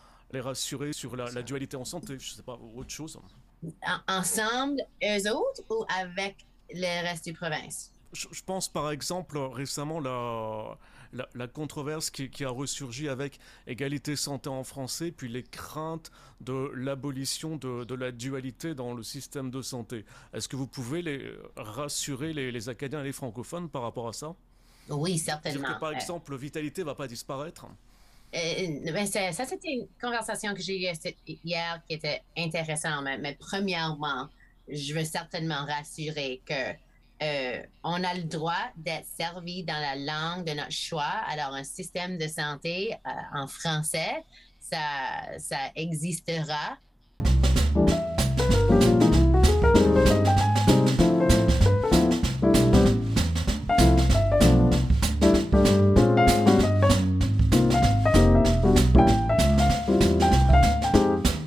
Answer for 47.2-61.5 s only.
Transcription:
47.25 C2, brush sweep, kick, snare
47.43 snare
47.56 D2, kick, snare, hi-hat pedal
47.75 E3 G3 A3 D4
47.87 E2, brush sweep, kick, snare
47.91 E5
48.18 C2, kick, snare, hi-hat pedal
48.37 B4, snare
48.49 G1, brush sweep, kick, snare
48.54 A#4
48.68 F3 G3 A#3 C#4 G4
48.80 A#1, kick, snare, hi-hat pedal
48.85 F4
49.00 E3 G#3 A#3 D#4, snare
49.11 C2 E4, brush sweep, kick, snare
49.34 F#4
49.43 D#2, kick, snare, hi-hat pedal
49.48 G#4
49.62 A#4, kick
49.74 F2 G3 G#3 C4 D#4, brush sweep, kick, snare
49.79 G#4
49.85 D#2
49.95 C2 C5
50.05 G2, kick, snare, hi-hat pedal
50.10 D#5
50.25 G5, snare
50.36 G#2, brush sweep, kick, snare
50.41 G#5
50.55 snare
50.67 C3 G3 G#3 C4 D#4, kick, snare, hi-hat pedal
50.86 snare
50.98 D3 F3 A3 C4 E4, brush sweep, kick, snare
51.20 C5
51.29 A2, kick, snare, hi-hat pedal
51.48 kick, snare
51.61 G2, brush sweep, kick, snare
51.66 B4
51.80 A4, muted upright bass stroke
51.91 D2 F3 A3 B3 E4, kick, snare, hi-hat pedal
52.11 snare
52.23 C2, brush sweep, kick, snare
52.42 G3 A3 D4 E4
52.54 B1, kick, snare, hi-hat pedal
52.73 G3 B3 C4 G4, kick, snare
52.85 A1, brush sweep, kick, snare
53.16 E2, kick, snare, hi-hat pedal
53.35 snare
53.47 D2, brush sweep, kick, snare
53.66 F5, muted upright bass stroke
53.78 C2 F3 A3 C4 E4, kick, snare, hi-hat pedal
53.97 snare
54.09 G1, brush sweep, kick, snare
54.15 E5
54.32 D5
54.40 B1 F3 A3 B3 D4, kick, snare, hi-hat pedal
54.71 C2, brush sweep, kick, snare
54.90 muted upright bass stroke, kick
55.02 D2, kick, snare, hi-hat pedal
55.21 G3 A3 D4 E4, snare
55.33 E2, brush sweep, kick, snare
55.52 G3 A3 D4 G4, kick
55.65 G2, kick, snare, hi-hat pedal
55.96 A#2 G#3 C4 C#4 F4, brush sweep, kick, snare
56.17 F5
56.27 G#2, kick, snare, hi-hat pedal
56.46 G3 B3 C#4 F#4, snare
56.58 G2, brush sweep, kick, snare
56.63 D#5
56.82 C#5
56.89 F#2, kick, snare, hi-hat pedal
57.21 G#1, brush sweep, kick, snare
57.39 kick
57.52 C2 A#3 C4 D#4 F4, kick, snare, hi-hat pedal
57.70 F5, snare
57.82 G#1, brush sweep, kick, snare
58.05 D#5
58.14 F1 A#3 C4 D#4 G4, kick, snare, hi-hat pedal
58.35 E5
58.44 E1, brush sweep, kick, snare
58.63 G3 B3 D4 F#4
58.76 B1, kick, snare, hi-hat pedal
58.94 G3 A#3 C#4 E4, kick
58.98 G5
59.07 A1, brush sweep, kick, snare
59.29 E5
59.38 C#2, kick, snare, hi-hat pedal
59.57 F5, snare
59.69 D2, brush sweep, kick, snare
59.88 G3 C4 E4 F4
60.00 E2, kick, snare, hi-hat pedal
60.20 G5, snare
60.31 C2, brush sweep, kick, snare
60.49 E5, kick
60.53 F5
60.62 D2, snare, hi-hat pedal
60.82 G5, snare
60.94 F2 G#3 C4 D#4 G4, brush sweep, kick, snare
61.25 D#2, kick, snare, hi-hat pedal

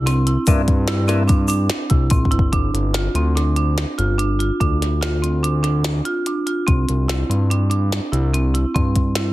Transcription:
Already playing: C2
0.06 C4, snare, closed hi-hat, shaker
0.27 E4, closed hi-hat
0.47 G2 A#3 C4 D4 E4, kick, closed hi-hat, shaker
0.68 kick, closed hi-hat
0.88 E4, snare, closed hi-hat
1.08 A#3 C4 D4 E4, snare, closed hi-hat, shaker
1.28 D4, kick, closed hi-hat, shaker
1.48 D4, closed hi-hat, shaker
1.70 snare, closed hi-hat
1.90 C2 E4, kick, closed hi-hat
2.10 A#1 C4, kick, closed hi-hat, shaker
2.25 kick
2.31 G1 E4, closed hi-hat
2.39 kick
2.53 G1 D4, kick, closed hi-hat
2.74 G1, closed hi-hat
2.94 F4, snare, closed hi-hat
3.15 D2 C4, closed hi-hat
3.36 D4, snare, closed hi-hat
3.56 D4, closed hi-hat
3.78 snare, closed hi-hat
3.98 G1 F4, closed hi-hat
4.18 D4, closed hi-hat
4.39 F4, closed hi-hat
4.60 D2 D4, kick, closed hi-hat
4.82 snare, closed hi-hat
5.01 F4, snare, closed hi-hat
5.22 C4, closed hi-hat
5.43 D4, closed hi-hat
5.63 D4, snare, closed hi-hat
5.84 snare, closed hi-hat
6.05 F4, closed hi-hat
6.26 D4, closed hi-hat
6.47 F4, closed hi-hat
6.67 C2 C4, kick, closed hi-hat
6.89 C2, closed hi-hat
7.08 E4, snare, closed hi-hat
7.29 G2 C4, closed hi-hat
7.50 D4, closed hi-hat
7.70 D4, closed hi-hat
7.92 snare, closed hi-hat
8.12 C2 E4, closed hi-hat
8.34 C4, closed hi-hat
8.54 E4, closed hi-hat
8.74 G2 C4, kick, closed hi-hat
8.96 kick, closed hi-hat
9.15 E4, snare, closed hi-hat

